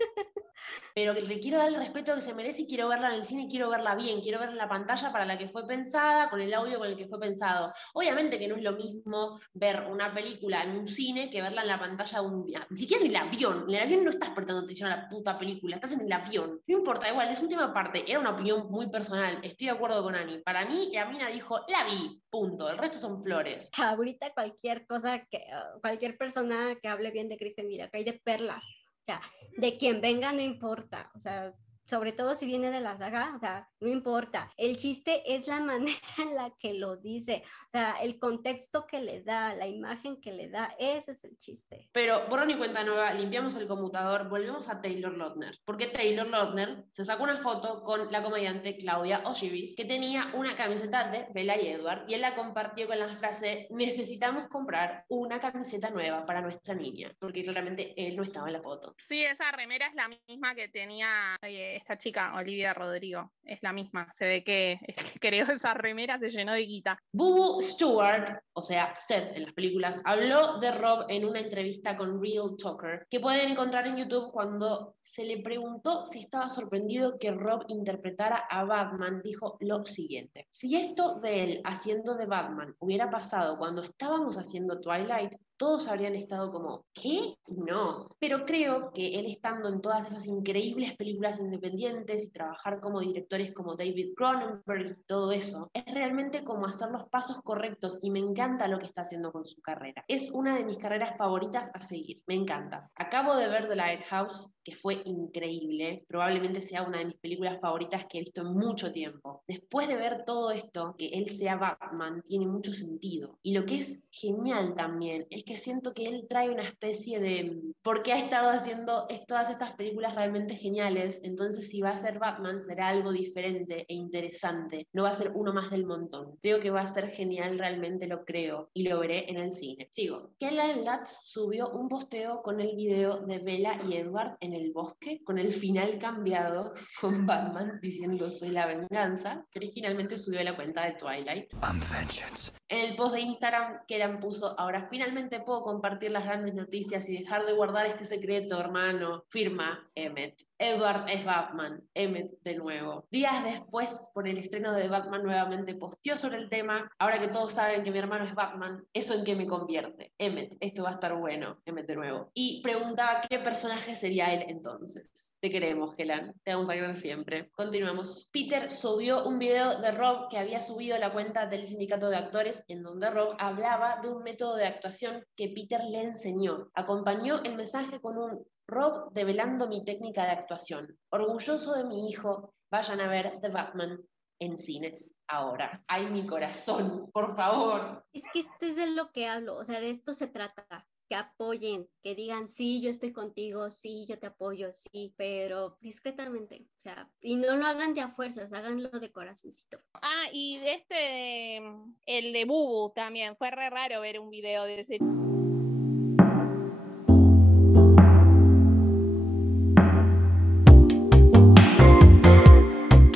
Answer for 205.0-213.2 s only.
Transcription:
205.00 206.66 C3 medium
205.00 206.66 A#3 medium
205.00 206.66 D4 medium
205.00 206.66 F4 medium
205.00 206.66 G4 medium
206.19 snare loud
207.08 207.70 F2 medium
207.08 207.70 A3 medium
207.08 207.71 C4 medium
207.08 207.71 E4 medium
207.08 207.71 G4 medium
207.74 210.61 F2 medium
207.74 210.61 A3 medium
207.74 210.61 C4 medium
207.74 210.62 E4 medium
207.74 210.62 G4 loud
207.98 snare loud
209.77 snare loud
210.66 210.81 C2 loud
210.66 211.29 A#3 medium
210.66 211.29 D4 medium
210.66 211.29 F4 medium
210.66 211.29 G4 medium
210.66 kick loud
210.66 closed hi-hat medium
210.90 closed hi-hat soft
211.12 211.26 C2 medium
211.12 closed hi-hat medium
211.33 211.63 G2 medium
211.33 213.16 A#3 medium
211.33 213.16 D4 medium
211.33 213.16 F4 medium
211.33 213.16 G4 loud
211.33 closed hi-hat medium
211.57 snare loud
211.57 closed hi-hat medium
211.79 211.93 C2 loud
211.79 212.01 D4 medium
211.79 212.01 F4 medium
211.79 212.01 A#4 medium
211.79 212.01 C5 loud
212.01 212.16 F2 medium
212.01 kick medium
212.01 closed hi-hat medium
212.23 212.38 F2 loud
212.23 212.57 D4 loud
212.23 212.57 F4 loud
212.23 212.57 A#4 loud
212.23 212.57 C5 loud
212.23 closed hi-hat medium
212.46 kick loud
212.46 closed hi-hat medium
212.90 213.05 C2 loud
212.90 muted clean electric guitar stroke loud
212.90 closed hi-hat medium

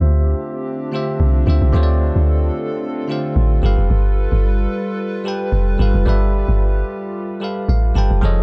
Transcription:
0.00 0.35 D2 loud
0.00 0.44 D3 loud
0.00 3.59 D3 medium
0.00 0.44 A3 loud
0.00 3.59 C4 medium
0.00 3.59 D4 medium
0.00 0.45 F4 loud
0.00 8.19 F4 medium
0.00 0.45 G4 loud
0.00 1.72 G4 medium
0.00 0.46 C5 loud
0.00 0.46 E5 loud
0.92 1.37 D3 medium
0.92 1.37 A3 medium
0.92 1.37 F4 medium
0.92 1.38 G4 medium
0.92 1.38 C5 medium
0.92 1.39 E5 medium
1.20 1.44 C2 loud
1.46 1.60 D2 loud
1.46 1.68 D3 medium
1.46 1.69 A3 medium
1.46 1.69 F4 medium
1.46 1.70 G4 medium
1.46 1.70 C5 medium
1.46 1.70 E5 medium
1.62 1.73 C2 loud
1.73 2.11 D2 loud
1.73 2.60 D3 loud
1.73 2.61 A3 loud
1.73 2.61 F4 loud
1.73 2.62 G4 loud
1.73 3.61 A4 loud
1.73 2.62 C5 loud
1.73 1.82 C#5 loud
1.83 2.66 D5 loud
2.16 2.51 D2 medium
3.08 3.53 D3 medium
3.08 3.53 A3 medium
3.08 3.54 F4 medium
3.08 3.54 G4 medium
3.08 3.54 C5 medium
3.08 3.55 F5 loud
3.36 3.60 A1 loud
3.62 3.76 G1 loud
3.62 4.50 G3 medium
3.62 8.19 G3 medium
3.62 4.50 G4 medium
3.62 5.77 A4 medium
3.62 4.51 A4 medium
3.62 8.19 B4 loud
3.62 4.51 B4 medium
3.62 4.52 F5 loud
3.78 3.89 F1 medium
3.90 4.28 G1 loud
4.32 4.67 G1 loud
5.24 5.69 G3 medium
5.24 5.70 G4 medium
5.24 5.70 A4 medium
5.24 5.71 B4 medium
5.24 5.71 G5 medium
5.52 5.76 F1 medium
5.78 5.93 G1 loud
5.78 6.01 G3 medium
5.78 6.01 G4 medium
5.78 8.20 G4 medium
5.78 6.02 A4 medium
5.78 6.02 B4 medium
5.78 6.03 F5 medium
5.94 6.05 F1 loud
6.05 6.44 G1 loud
6.05 6.93 G3 loud
6.05 6.93 G4 loud
6.05 6.94 A4 loud
6.05 6.94 B4 loud
6.05 6.95 E5 loud
6.48 6.83 G1 loud
7.40 7.85 G3 medium
7.40 7.86 G4 medium
7.40 7.86 A4 medium
7.40 7.87 B4 medium
7.40 7.68 F5 medium
7.69 7.93 A1 loud
7.69 7.94 F5 medium
7.94 8.09 G1 loud
7.94 8.17 G3 medium
7.94 8.18 G4 medium
7.94 8.18 A4 medium
7.94 8.19 B4 medium
7.94 8.19 G5 medium
7.94 8.21 A5 medium
8.10 8.21 F1 loud
8.21 8.43 F1 loud
8.21 8.43 F3 loud
8.21 8.43 F3 medium
8.21 8.43 A3 medium
8.21 8.43 C#4 medium
8.21 8.43 D#4 medium
8.21 8.43 F4 loud
8.21 8.43 G#4 loud
8.21 8.43 A4 loud
8.21 8.43 C#5 loud
8.21 8.43 D#5 loud
8.21 8.43 G#5 medium

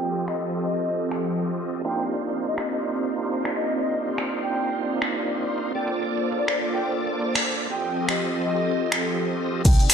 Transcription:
0.00 1.83 F3 medium
0.00 1.82 C4 medium
0.00 1.83 C4 medium
0.00 1.82 F4 medium
0.00 1.82 G4 medium
0.00 5.71 G4 medium
0.00 1.82 A4 medium
0.00 1.83 A4 medium
0.00 1.82 D#5 medium
0.00 0.25 G5 medium
0.28 0.44 D#5 medium
0.28 finger snap medium
0.63 1.12 D#5 medium
1.11 finger snap medium
1.85 5.73 A#3 medium
1.85 5.71 C4 medium
1.85 5.72 D4 medium
1.85 5.72 D#4 medium
1.85 5.72 F4 medium
1.85 5.72 C5 medium
1.85 7.66 D5 medium
1.85 2.03 G5 medium
2.48 2.56 D#5 medium
2.58 2.67 D#5 medium
2.58 finger snap medium
2.73 2.79 D#5 medium
3.45 finger snap medium
3.56 3.74 D#5 medium
3.80 3.98 D#5 medium
4.18 finger snap medium
4.43 4.92 G5 medium
5.02 finger snap medium
5.75 7.68 A#3 medium
5.75 7.68 D4 medium
5.75 7.68 F4 medium
5.75 7.68 A4 medium
5.75 7.68 C5 medium
5.75 7.68 D5 medium
5.75 5.93 G5 medium
6.38 6.46 D5 medium
6.48 6.57 D5 medium
6.48 finger snap medium
6.63 6.69 D5 medium
6.73 6.91 G5 medium
7.35 finger snap medium
7.70 9.63 F3 medium
7.70 9.63 C4 medium
7.70 9.63 F4 medium
7.70 9.63 G4 medium
7.70 9.63 A4 medium
7.70 9.63 D#5 medium
7.70 8.06 G5 medium
8.09 8.25 D#5 medium
8.09 finger snap medium
8.43 8.92 D#5 medium
8.92 finger snap medium
9.65 9.75 C2 loud
9.65 9.93 C3 medium
9.65 9.93 G3 medium
9.65 9.93 D#4 loud
9.65 9.93 D5 medium
9.65 9.83 G5 medium
9.65 kick loud
9.65 closed hi-hat medium
9.65 mid tom medium
9.65 crash loud
9.65 shaker medium
9.80 shaker soft
9.89 9.93 C4 medium
9.89 9.93 D#4 medium
9.89 9.93 F4 medium
9.89 9.93 A#4 medium
9.89 9.93 D5 medium
9.89 finger snap medium
9.89 open hi-hat medium
9.89 shaker medium

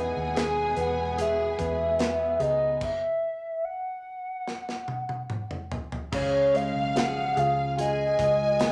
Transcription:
0.00 0.12 E2 loud
0.00 2.78 B2 medium
0.00 2.78 G#3 medium
0.00 1.54 B3 medium
0.00 1.99 B3 medium
0.00 2.78 B3 medium
0.00 0.77 D#4 medium
0.00 2.77 E4 medium
0.00 0.36 G#4 medium
0.00 2.78 G#4 medium
0.00 0.41 F#5 loud
0.00 2.77 G#5 medium
0.17 0.73 D#2 medium
0.35 1.16 G#4 medium
0.35 1.17 G#4 medium
0.35 snare loud
0.35 closed hi-hat medium
0.39 0.82 G#5 loud
0.76 1.55 E2 loud
0.76 1.96 B4 medium
0.76 closed hi-hat medium
0.81 1.23 F#5 loud
1.17 2.38 G#4 medium
1.17 2.89 G#4 medium
1.17 2.44 E5 medium
1.17 closed hi-hat medium
1.58 2.36 E2 medium
1.58 2.77 B3 medium
1.58 kick medium
1.58 closed hi-hat medium
1.98 2.89 B3 medium
1.98 2.78 B4 medium
1.98 snare loud
1.98 closed hi-hat medium
2.40 2.78 C#2 medium
2.40 2.89 D#4 medium
2.40 2.79 G#4 medium
2.40 2.82 D#5 medium
2.40 closed hi-hat medium
2.81 3.66 E5 loud
2.81 kick loud
2.81 crash medium
3.65 5.72 F#5 medium
4.48 snare medium
4.69 snare medium
4.88 high tom medium
5.09 high tom medium
5.30 mid tom medium
5.51 mid tom medium
5.72 floor tom medium
5.92 floor tom medium
6.12 6.74 C#2 loud
6.12 8.71 C#3 medium
6.12 6.95 G#4 medium
6.12 6.58 C#5 loud
6.12 7.74 F5 loud
6.12 kick loud
6.12 crash loud
6.54 8.15 G#3 medium
6.54 7.00 F5 loud
6.54 closed hi-hat medium
6.74 7.32 B1 loud
6.96 8.56 F3 medium
6.96 7.77 G#4 medium
6.96 7.40 F#5 loud
6.96 snare loud
6.96 closed hi-hat medium
7.36 8.15 C#2 loud
7.36 8.18 F4 medium
7.36 8.58 G#4 medium
7.36 7.79 F5 loud
7.36 closed hi-hat medium
7.77 8.71 F4 medium
7.77 8.71 G#4 medium
7.77 8.71 D#5 loud
7.77 8.71 G#5 loud
7.77 closed hi-hat loud
8.19 8.71 C#2 loud
8.19 8.71 G#3 medium
8.19 8.71 F4 medium
8.19 kick medium
8.19 closed hi-hat medium
8.60 8.71 B3 medium
8.60 8.71 G#4 medium
8.60 snare loud
8.60 closed hi-hat loud

